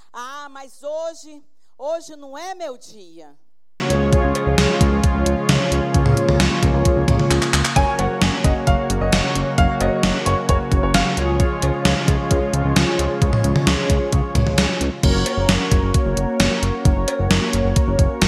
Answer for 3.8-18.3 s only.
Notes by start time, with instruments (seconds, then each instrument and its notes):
Already playing: analog synth pad C#3
3.90 analog synth bass C#2, analog synth pad F3 G#3 F4, analog polysynth G#3 C#4 F4 G#4 C#5, closed hi-hat
4.13 kick, closed hi-hat
4.24 analog synth bass C#2
4.35 closed hi-hat, cowbell
4.47 analog synth bass C#2
4.58 analog synth bass C#2, snare, closed hi-hat
4.81 analog synth bass C#2, kick, closed hi-hat
4.92 analog synth bass C#2
5.04 kick, closed hi-hat
5.15 analog synth bass C#2
5.26 analog synth bass C#2, closed hi-hat
5.49 analog synth bass C#2, snare, closed hi-hat
5.72 analog synth bass C#2, analog synth pad A#3, closed hi-hat
5.94 analog synth bass C#2, kick, closed hi-hat
6.06 analog synth bass C#2, mid tom
6.17 closed hi-hat
6.29 analog synth bass C#2, mid tom
6.40 analog synth bass C#2, snare, closed hi-hat
6.63 analog synth bass C#2, kick, closed hi-hat
6.74 analog synth bass C#2
6.85 kick, closed hi-hat
6.97 analog synth bass C#2
7.08 analog synth bass C#2, kick, closed hi-hat, mid tom
7.19 mid tom
7.31 analog synth bass C#2, clap, closed hi-hat
7.42 clap
7.54 analog synth bass C#2, clap, closed hi-hat
7.65 clap
7.76 analog synth bass F#1, analog synth pad C#3 F#3 A#3 F#4, analog polysynth C#4 F#4 A#4 C#5, grand piano G#5, kick, closed hi-hat
7.99 analog synth bass F#1, grand piano F#5, closed hi-hat, cowbell
8.22 analog synth bass F#1, snare, closed hi-hat
8.44 analog synth bass F#1, grand piano D#5, kick, closed hi-hat
8.67 analog synth bass F#1, grand piano F5, kick, closed hi-hat
8.90 analog synth bass F#1, closed hi-hat
9.01 analog synth bass F#1, grand piano D#5
9.13 analog synth bass F#1, snare, closed hi-hat
9.35 analog synth bass F#1, closed hi-hat
9.58 analog synth bass F#1, grand piano F5, kick, closed hi-hat
9.81 analog synth bass F#1, grand piano D#5, closed hi-hat, cowbell
10.03 analog synth bass F#1, snare, closed hi-hat
10.26 analog synth bass F#1, grand piano C#5, closed hi-hat
10.49 analog synth bass F#1, grand piano C#5, kick, closed hi-hat
10.72 analog synth bass F#1, kick, closed hi-hat
10.83 analog synth bass F#1, grand piano C#5
10.94 analog synth bass F#1, grand piano F5, snare, closed hi-hat
11.17 analog synth bass C#2, analog synth pad F3 G#3 F4, analog polysynth C#4 F4 G#4 C#5, closed hi-hat
11.40 kick, closed hi-hat
11.62 analog synth bass C#2, closed hi-hat, cowbell
11.85 analog synth bass C#2, snare, closed hi-hat
12.08 analog synth bass C#2, kick, closed hi-hat
12.31 analog synth bass C#2, kick, closed hi-hat
12.54 analog synth bass C#2, closed hi-hat
12.65 analog synth bass C#2
12.76 analog synth bass C#2, snare, closed hi-hat
12.99 analog synth bass C#2, closed hi-hat
13.22 analog synth bass C#2, kick, closed hi-hat
13.33 mid tom
13.44 analog synth bass C#2, closed hi-hat
13.56 mid tom
13.67 analog synth bass C#2, snare, closed hi-hat
13.90 analog synth bass C#2, kick, closed hi-hat
14.12 analog synth bass C#2, kick, closed hi-hat
14.35 analog synth bass C#2, kick, closed hi-hat, mid tom
14.47 analog synth bass C#2, mid tom
14.58 analog synth bass C#2, snare, closed hi-hat
14.81 analog synth bass C#2, closed hi-hat
15.03 analog synth bass F#1, analog polysynth A#3 C#4 F#4 A#4 C#5, kick, closed hi-hat, crash
15.15 analog synth bass F#1
15.26 closed hi-hat, cowbell
15.37 analog synth bass F#1
15.49 analog synth bass F#1, snare, closed hi-hat
15.72 analog synth bass F#1, kick, closed hi-hat
15.83 analog synth bass F#1
15.94 kick, closed hi-hat
16.06 analog synth bass F#1
16.17 analog synth bass F#1, closed hi-hat
16.40 analog synth bass F#1, snare, closed hi-hat
16.62 analog synth bass F#1, closed hi-hat
16.85 analog synth bass F#1, kick, closed hi-hat
16.97 analog synth bass F#1
17.08 closed hi-hat, cowbell
17.19 analog synth bass F#1
17.31 analog synth bass F#1, snare, closed hi-hat
17.53 analog synth bass F#1, closed hi-hat
17.65 analog synth bass F#1
17.76 kick, closed hi-hat
17.88 analog synth bass F#1
17.99 analog synth bass F#1, kick, closed hi-hat
18.22 analog synth bass F#1, snare, closed hi-hat